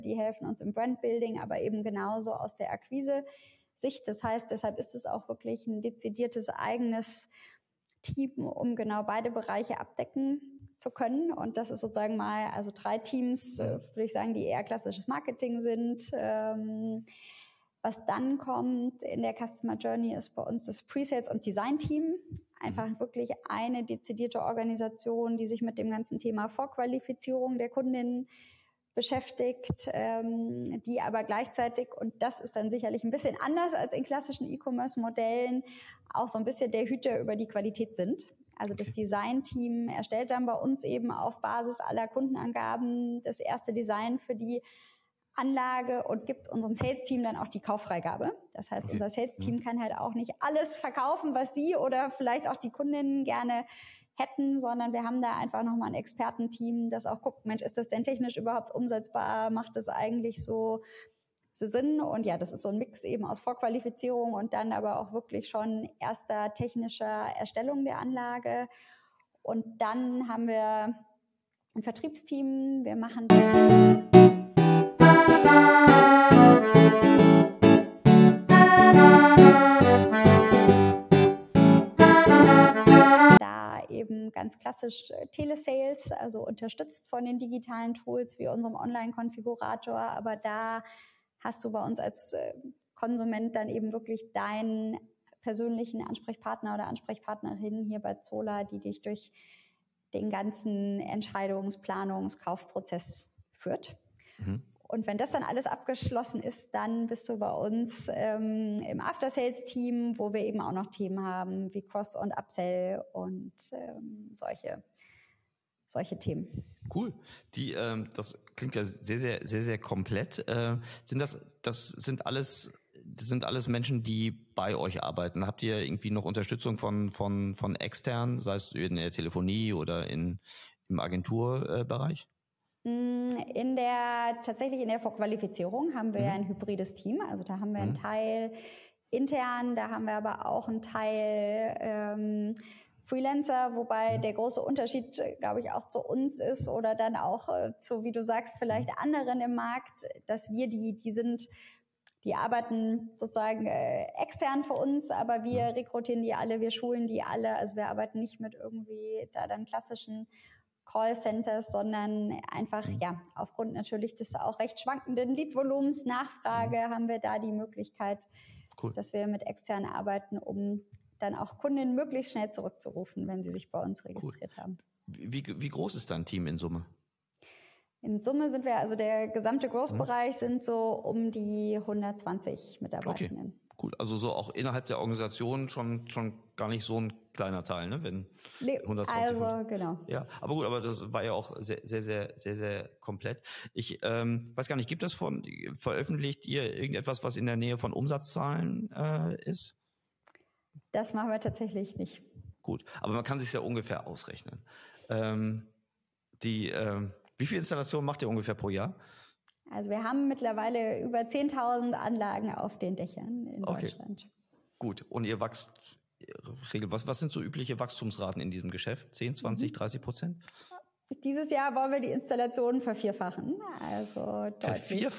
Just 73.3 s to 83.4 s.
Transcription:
Already playing: A3
73.54 A3 D#4 F#4
73.69 B2 F#3 A3 D#4 F#4
74.13 B2 F#3 A3 D#4 F#4
74.57 E3 B3 D4 G4
75.00 E3 B3 D4 E4 G4
75.28 B3 D4 E4 G4
75.44 E3 B3 D4 G4
75.87 E3 B3 C#4 D4 G4
76.30 A2 E3 G3 B3 C#4 E4 A4
76.60 A3
76.74 A2 E3 G3 C#4 E4 A4
77.02 G3 C#4 E4 A4
77.18 A2 E3 G3 C#4 E4 A4
77.62 A2 E3 G3 C#4 E4 A4
78.05 D3 F#3 A3 D4 F#4
78.49 D3 F#3 A3 D4 F#4
78.77 A3 D4 F#4
78.93 D3 F#3 A3 D4 F#4
79.37 D3 F#3 A3 D4 F#4
79.41 C#4
79.80 G2 D3 G3 B3 D4 G4
80.11 A3
80.25 G2 D3 G3 B3 D4 G4
80.51 G3 B3 D4 G4
80.68 G2 D3 G3 B3 D4 G4
81.11 G2 D3 G3 B3 D4 G4
81.55 A2 E3 G3 C#4 E4 A4
81.99 A2 E3 G3 C#4 E4 A4
82.26 G3 C#4 D4 E4 A4
82.42 A2 E3 G3 C#4 E4 A4
82.73 A3
82.86 A2 E3 G3 C#4 E4 A4
83.16 D4
83.30 D3 F#3 A3 D4 F#4 B4

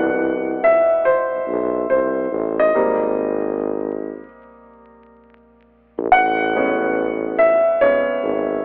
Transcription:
Already playing: C2 B2 E3 D4 F#5
0.64 E5
1.05 C5
1.33 B1
1.47 B1
1.90 C2 C5
2.32 A1
2.60 D#5
2.75 G#1 G3 A#3 C4
5.98 A#1
6.12 A1 F#5
6.55 G#3 B3 C#4
7.39 E5
7.81 G#3 B3 C#4 C#5
8.09 G#1
8.24 G#1

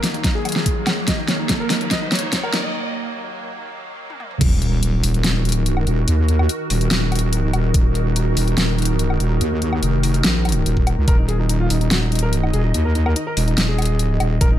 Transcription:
Already playing: D#2 D#3 F#3 A#3, riser
0.03 D#4, snare, open hi-hat
0.14 D#4, closed hi-hat
0.24 D#4, kick, snare, closed hi-hat
0.35 G#4
0.45 closed hi-hat, low woodblock
0.49 closed hi-hat
0.52 snare, closed hi-hat
0.66 kick, closed hi-hat
0.87 snare, closed hi-hat, low woodblock
1.08 D#5, kick, snare, closed hi-hat
1.18 D#4
1.28 C#5, snare, closed hi-hat
1.39 D#4
1.49 D#4, kick, snare, closed hi-hat
1.60 A#4
1.70 D#4, snare, open hi-hat
1.81 D#4, closed hi-hat
1.91 D#5, kick, snare, closed hi-hat
2.02 D#4
2.12 C#5, snare, closed hi-hat
2.15 closed hi-hat
2.19 D#4, closed hi-hat
2.33 D#4, kick, snare, closed hi-hat
2.43 A#4, low woodblock
2.53 D#4, snare, closed hi-hat
2.64 D#4
4.10 high tom
4.20 mid tom
4.31 mid tom
4.41 D#1 D#3 D#4 F#4 A#4, kick, closed hi-hat, crash, sub drop
4.62 closed hi-hat
4.83 closed hi-hat
5.03 D#1, open hi-hat
5.14 closed hi-hat
5.24 snare, closed hi-hat
5.45 closed hi-hat
5.49 closed hi-hat
5.52 closed hi-hat
5.66 closed hi-hat
5.77 low woodblock
5.87 D#1, closed hi-hat
6.08 D#2, closed hi-hat
6.29 closed hi-hat
6.39 low woodblock
6.49 closed hi-hat
6.70 D#1, open hi-hat
6.81 closed hi-hat
6.91 snare, closed hi-hat
7.12 closed hi-hat, low woodblock
7.15 closed hi-hat
7.19 closed hi-hat
7.28 D1
7.33 closed hi-hat
7.53 D#1, closed hi-hat, low woodblock
7.74 D#1, kick, closed hi-hat
7.95 closed hi-hat
8.16 closed hi-hat
8.37 D#1, open hi-hat
8.48 closed hi-hat
8.58 snare, closed hi-hat
8.79 closed hi-hat
8.82 closed hi-hat
8.85 closed hi-hat
8.99 closed hi-hat
9.10 low woodblock
9.20 D#1, closed hi-hat
9.41 D#2, closed hi-hat
9.62 closed hi-hat
9.73 low woodblock
9.83 F1, closed hi-hat
10.03 open hi-hat
10.14 closed hi-hat
10.24 A#1, snare, closed hi-hat
10.45 closed hi-hat, low woodblock
10.49 closed hi-hat
10.52 closed hi-hat
10.66 D#1, closed hi-hat
10.77 kick
10.87 closed hi-hat, low woodblock
10.98 C#2
11.08 D#1 A#4 D#5, kick, closed hi-hat
11.19 D#4
11.29 G#4, closed hi-hat
11.39 D#4
11.49 D#4, closed hi-hat
11.60 F4
11.70 D#1 D#4, open hi-hat
11.81 D#4, closed hi-hat
11.91 F#4, snare, closed hi-hat
12.02 D#4
12.12 D#4, closed hi-hat
12.15 closed hi-hat
12.19 A#4, closed hi-hat
12.33 D#4, closed hi-hat
12.43 D#4, low woodblock
12.53 D#1 G#4, closed hi-hat
12.64 D#4
12.74 D#2 D#4, closed hi-hat
12.85 A#4
12.95 D#4, closed hi-hat
13.06 A#4, low woodblock
13.16 D#4, closed hi-hat
13.27 A#4
13.37 D#1 D#4, open hi-hat
13.48 D#4, closed hi-hat
13.58 D#4, snare, closed hi-hat
13.69 G#4
13.79 closed hi-hat, low woodblock
13.82 closed hi-hat
13.85 closed hi-hat
13.95 D1
13.99 closed hi-hat
14.20 D#1, closed hi-hat, low woodblock
14.41 D#1 A#4, kick, closed hi-hat
14.52 D#4

